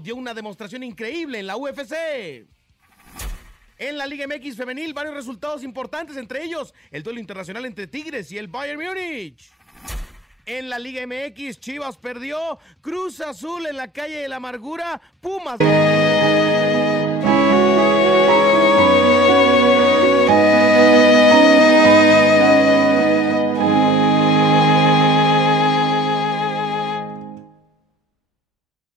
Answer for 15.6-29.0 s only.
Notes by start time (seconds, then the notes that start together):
Already playing: G#2 D#3 B3 D#4 G#4 D#5 A#5 B5
15.67 G#2 D#5 A#5
15.95 B3
16.20 D#3 G#4 G#5
16.47 D#4
16.74 B3
16.99 D#3
17.24 C#2 E3 C#4 E4 G#4 C#5 E5 G#5
17.50 G#3 F#4
17.77 E4 G#4
18.01 F#4 C#5
18.27 E4 G#4 A#5
18.53 D#4 E4
18.77 F#2 B3 B4 C#5 B5
19.03 B3
19.28 C#4 F#4 F#5
19.52 B3 C#5
19.77 D#4 B4
20.02 C#4 F#4
20.27 G#2 B3 G#4 D#5 G#5
20.52 B3
20.79 D#4
21.05 B4
21.31 C#4 D#4 A#5
21.58 B3 D#4
21.84 G#2 B5
22.11 D#3
22.39 C#4 D#4 F#5
22.68 B4
22.98 B3 D#4
23.29 B3
23.60 G#2 D#3 C4 G#4 D#5 G#5
23.67 G#3
23.74 C4
23.81 D#4
23.88 C5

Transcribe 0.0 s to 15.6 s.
dio una demostración increíble en la UFC. En la Liga MX femenil, varios resultados importantes, entre ellos el duelo internacional entre Tigres y el Bayern Múnich. En la Liga MX, Chivas perdió, Cruz Azul en la calle de la amargura, Pumas